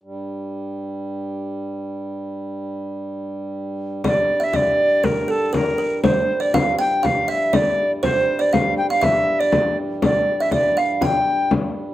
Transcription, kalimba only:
X:1
M:2/4
L:1/16
Q:1/4=120
K:Gdor
V:1 name="Kalimba"
z8 | z8 | z8 | z8 |
d3 e d4 | B2 A2 B2 B2 | c3 d f2 g2 | f2 e2 d3 z |
c3 d f3 f | e3 d3 z2 | d3 e d2 f2 | g4 z4 |]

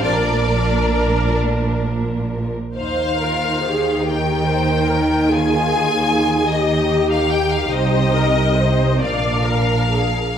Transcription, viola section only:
X:1
M:6/8
L:1/16
Q:3/8=46
K:Eb
V:1 name="Viola section"
B8- B z3 | c2 B2 A2 G2 c2 B2 | A6 G6 | c2 B2 c2 d2 B2 A2 |]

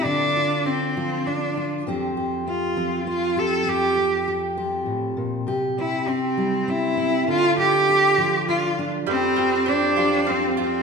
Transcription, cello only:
X:1
M:3/4
L:1/16
Q:1/4=100
K:Dm
V:1 name="Cello"
D4 C4 D3 z | z4 F4 F2 A2 | G4 z8 | z2 E2 C4 E4 |
F2 G6 F3 z | C4 D4 C2 C2 |]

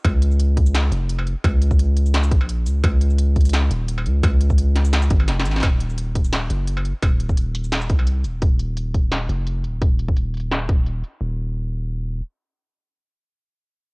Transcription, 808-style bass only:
X:1
M:4/4
L:1/8
Q:"Swing 16ths" 1/4=172
K:Ebdor
V:1 name="808-style bass" clef=bass
D,,4- D,, F,,,2 z | D,,4- D,, B,,,2 D,, | D,,4- D,, E,,,2 D,, | D,,4- D,, A,,, F,,, A,,, |
E,,,4- E,,, G,,,2 z | E,,,4- E,,, C,,2 E,,, | E,,,4- E,,, F,,,2 E,,, | E,,,4- E,,, E,,,2 z |
E,,,6 z2 | z8 |]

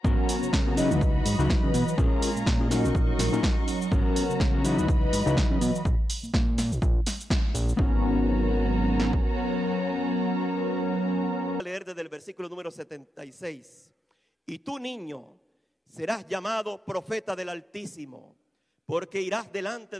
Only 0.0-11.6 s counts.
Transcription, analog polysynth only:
X:1
M:4/4
L:1/8
Q:"Swing 16ths" 1/4=124
K:G#m
V:1 name="Analog polysynth"
[F,B,CA]3 [E,F,Bd]4- [E,F,Bd] | [G,C^EA]3 [F,CDA]4- [F,CDA] | [B,CA]3 [E,F,Bd]4- [E,F,Bd] | z8 |
[F,B,CA]8- | [F,B,CA]8 |]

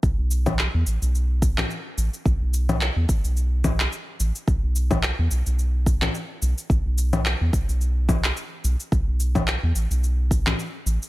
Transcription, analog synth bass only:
X:1
M:4/4
L:1/16
Q:"Swing 16ths" 1/4=108
K:A
V:1 name="Analog synth bass" clef=bass
B,,, B,,,4 E,, A,,, B,,,4- B,,, z2 A,,, z | B,,, B,,,4 E,, A,,, B,,,4- B,,, z2 A,,, z | B,,, B,,,4 E,, B,,, B,,,4- B,,, z2 B,,, z | B,,, B,,,4 E,, B,,, B,,,4- B,,, z2 B,,, z |
B,,, B,,,4 E,, A,,, B,,,4- B,,, z2 A,,, z |]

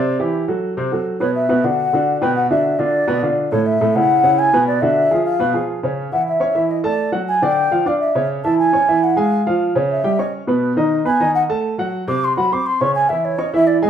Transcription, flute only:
X:1
M:4/4
L:1/8
Q:1/4=207
K:Bdor
V:1 name="Flute"
d z6 z | c e2 f4 =g | f e2 d4 z | c e2 f3 g2 |
d e3 =f3 z | [K:C#m] z2 f e3 d =d- | =d z g =g3 =f e- | e z a g3 f ^e- |
^e z3 =e2 d z | z4 g2 f z | z3 =d' =c' b d' c' | c' g e c d e =d ^d |]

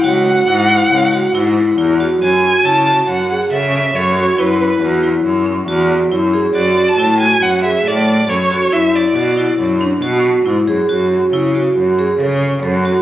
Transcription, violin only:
X:1
M:5/4
L:1/16
Q:1/4=138
K:F#m
V:1 name="Violin"
f16 z4 | g4 a4 f4 e4 c4 | B2 B4 z12 z2 | d3 a3 g2 f2 e2 d4 c4 |
e2 d6 z12 | z16 z4 |]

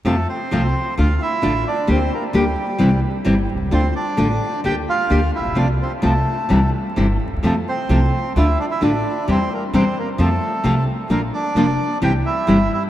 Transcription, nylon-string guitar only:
X:1
M:4/4
L:1/8
Q:1/4=130
K:F
V:1 name="Nylon-string guitar"
[C,F,A,CF] z [C,F,A,CF] z [D,A,DF] z [D,A,DF] z | [D,B,DG] z [D,B,DG] z [C,E,G,CE] z [C,E,G,CE] z | [D,A,DF] z [D,A,DF] z [D,B,DG] z [D,B,DG] z | [C,F,A,CF] z [C,F,A,CF] z [C,E,G,CE] z [C,E,G,CE] z |
[C,F,A,CF] z [C,F,A,CF] z [D,A,DF] z [D,A,DF] z | [C,E,G,CE] z [C,E,G,CE] z [C,F,A,CF] z [C,F,A,CF] z | [F,B,DF] z [F,B,DF] z [C,E,G,CE] z [C,E,G,CE] z |]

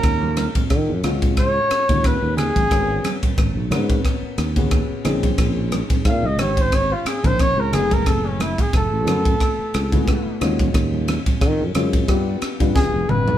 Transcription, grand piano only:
X:1
M:4/4
L:1/16
Q:"Swing 16ths" 1/4=90
K:D#m
V:1 name="Grand piano"
[G,CEF]4- [G,CEF] z [G,CEF]4 z [G,CEF]4 z | [B,CFA]4- [B,CFA] z [B,CFA]4 z [B,CFG]3 [^B,CDG]2- | [^B,CDG]4- [B,CDG] z [B,CD=G]4 z [B,CDA]3 [=A,=B,=E^G]2- | [=A,B,=EG]4- [A,B,EG] z [A,B,EF]4 z [A,B,EF]3 [G,C^EF]2- |
[G,CEF]4- [G,CEF] z [G,CEG]2 [B,=D=F=G]3 [=G,B,DF]4 z |]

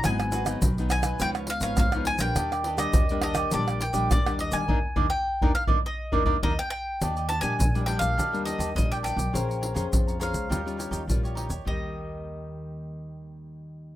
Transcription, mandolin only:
X:1
M:4/4
L:1/16
Q:1/4=103
K:Eb
V:1 name="Mandolin"
a4 z2 a2 g2 f f f2 a g- | g3 e3 e2 d2 g2 d2 e a- | a3 g3 f2 e4 e g g2- | g2 =a _a3 g f3 e2 e g g2- |
g6 f8 z2 | e16 |]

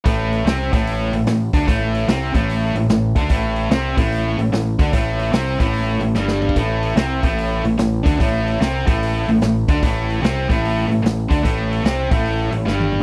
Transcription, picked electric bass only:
X:1
M:4/4
L:1/8
Q:"Swing" 1/4=147
K:Glyd
V:1 name="Picked electric bass" clef=bass
A,,,2 =C,, A,,,2 A,,, A,,, D,, | A,,,2 =C,, A,,,2 A,,, A,,, D,, | A,,,2 =C,, A,,,2 A,,, A,,, D,, | A,,,2 =C,, A,,,2 A,,, G,,,2 |
A,,,2 =C,, A,,,2 A,,, A,,, D,, | A,,,2 =C,, A,,,2 A,,, A,,, D,, | A,,,2 =C,, A,,,2 A,,, A,,, D,, | A,,,2 =C,, A,,,2 A,,, G,,,2 |]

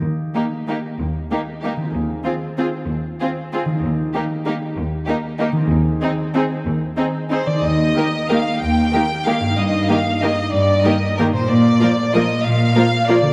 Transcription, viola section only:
X:1
M:3/4
L:1/8
Q:1/4=187
K:Eb
V:1 name="Viola section"
z2 B,2 B,2 | z2 B,2 B,2 | z2 C2 C2 | z2 C2 C2 |
z2 B,2 B,2 | z2 B,2 B,2 | z2 C2 C2 | z2 C2 C2 |
z2 [E,B,]2 [E,B,]2 | z2 [E,B,]2 [E,B,]2 | z2 [E,B,]2 [E,B,]2 | z2 [E,B,]2 [E,B,]2 |
z2 [F,B,]2 [F,B,]2 | z2 [F,B,]2 [F,B,]2 |]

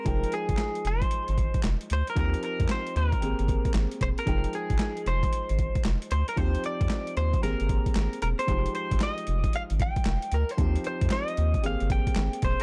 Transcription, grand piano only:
X:1
M:4/4
L:1/8
Q:"Swing 16ths" 1/4=114
K:Fm
V:1 name="Grand piano"
[F,A,Eg]8 | [F,CEG]4 [B,CGA]4 | [F,A,Eg]8 | [F,CEG]4 [B,CGA]4 |
[F,A,EG]8 | [F,CEG]4 [B,CGA]4 |]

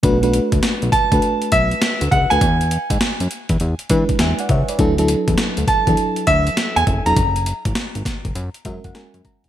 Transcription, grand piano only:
X:1
M:4/4
L:1/16
Q:"Swing 16ths" 1/4=101
K:Bdor
V:1 name="Grand piano"
z6 a4 e4 f g- | g4- g z8 z3 | z6 a4 e3 g2 ^a- | ^a12- a2 z2 |]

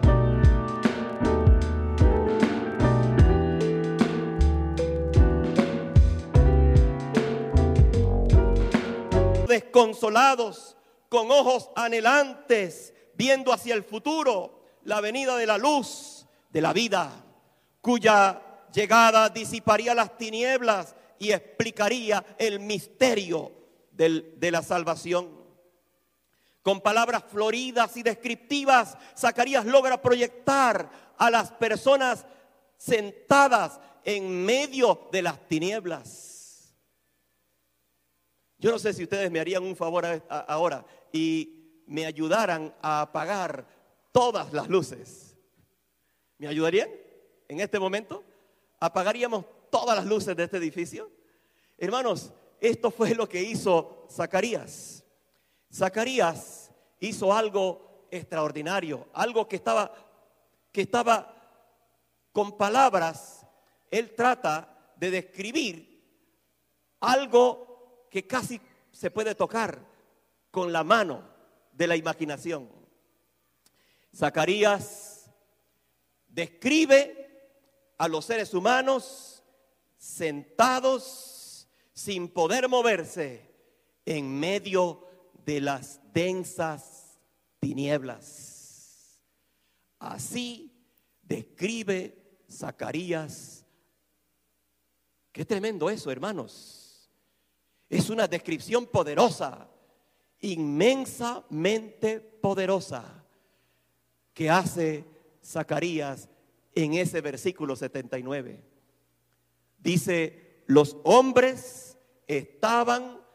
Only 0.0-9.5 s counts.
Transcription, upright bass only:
X:1
M:4/4
L:1/16
Q:"Swing 16ths" 1/4=76
K:Bm
V:1 name="Upright bass" clef=bass
B,,,2 z4 ^D,,4- D,, z3 B,,,2 | E,,2 z4 D,,4- D,, z3 E,, z | C,,2 z4 E,,2 F,,,4 z2 F,,,2 |]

